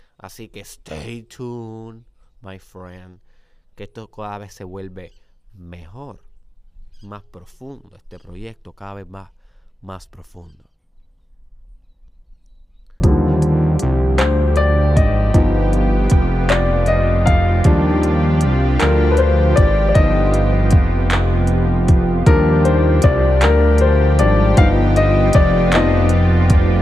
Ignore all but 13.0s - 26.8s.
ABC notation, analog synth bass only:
X:1
M:6/8
L:1/8
Q:3/8=52
K:Eb
V:1 name="Analog synth bass" clef=bass
E,,2 C,, D,,2 A,,, | G,,,2 F,,,4 | E,,2 C,, D,,2 A,,, | G,,,2 F,,,4 |
E,,2 C,, D,,2 A,,, | G,,,2 F,,,4 |]